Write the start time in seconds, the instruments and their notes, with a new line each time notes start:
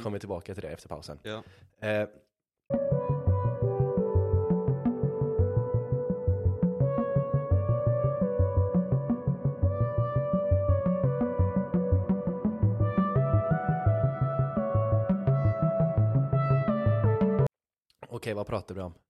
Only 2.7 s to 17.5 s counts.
Already playing: analog synth lead C#5
2.74 analog synth bass B3
2.91 analog synth bass D3, analog synth lead B4
3.09 analog synth bass D3
3.27 analog synth bass G2, analog synth lead B4
3.44 analog synth bass B2
3.62 analog synth bass B2, analog synth lead G4
3.79 analog synth bass C#3
3.97 analog synth bass G3, analog synth lead A4
4.15 analog synth bass G2
4.32 analog synth bass G2
4.50 analog synth bass F#3
4.68 analog synth bass C#3
4.85 analog synth bass B3
5.03 analog synth bass D3
5.21 analog synth bass D3
5.38 analog synth bass G2, analog synth lead B4
5.56 analog synth bass B2
5.74 analog synth bass B2
5.92 analog synth bass C#3
6.09 analog synth bass G3
6.27 analog synth bass G2
6.45 analog synth bass G2
6.62 analog synth bass F#3
6.80 analog synth bass C#3, analog synth lead C#5
6.98 analog synth bass B3
7.16 analog synth bass D3
7.33 analog synth bass D3
7.51 analog synth bass G2, analog synth lead D5
7.68 analog synth bass B2
7.86 analog synth bass B2
8.04 analog synth bass C#3
8.21 analog synth bass G3, analog synth lead B4
8.39 analog synth bass G2
8.56 analog synth bass G2
8.74 analog synth bass F#3
8.92 analog synth bass C#3
9.09 analog synth bass B3
9.27 analog synth bass D3
9.45 analog synth bass D3
9.62 analog synth bass G2, analog synth lead D5
9.80 analog synth bass B2
9.98 analog synth bass B2
10.15 analog synth bass C#3
10.33 analog synth bass G3
10.51 analog synth bass G2
10.68 analog synth bass G2, analog synth lead C#5
10.86 analog synth bass F#3
11.03 analog synth bass C#3, analog synth lead B4
11.21 analog synth bass B3
11.39 analog synth bass G2
11.56 analog synth bass G3
11.74 analog synth bass F#3
11.91 analog synth bass G2
12.09 analog synth bass G3
12.27 analog synth bass F#3
12.44 analog synth bass A3
12.62 analog synth bass A2
12.80 analog synth bass A2, analog synth lead D5
12.97 analog synth bass G3
13.15 analog synth bass C#3, analog synth lead E5
13.33 analog synth bass A2
13.50 analog synth bass E3, analog synth lead F#5
13.68 analog synth bass E3
13.85 analog synth bass A2, analog synth lead E5
14.03 analog synth bass C#3
14.21 analog synth bass C#3
14.39 analog synth bass C#3
14.56 analog synth bass A3, analog synth lead C#5
14.74 analog synth bass A2
14.92 analog synth bass A2
15.09 analog synth bass G3
15.26 analog synth bass C#3, analog synth lead E5
15.44 analog synth bass A2
15.62 analog synth bass E3
15.80 analog synth bass E3
15.97 analog synth bass A2
16.15 analog synth bass C#3
16.32 analog synth bass C#3, analog synth lead E5
16.50 analog synth bass C#3
16.68 analog synth bass A3, analog synth lead D5
16.86 analog synth bass A2
17.03 analog synth bass A2, analog synth lead A4
17.21 analog synth bass G3
17.38 analog synth bass C#3, analog synth lead B4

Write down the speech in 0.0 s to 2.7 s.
kommer vi tillbaka till det efter pausen. Ja. Eh,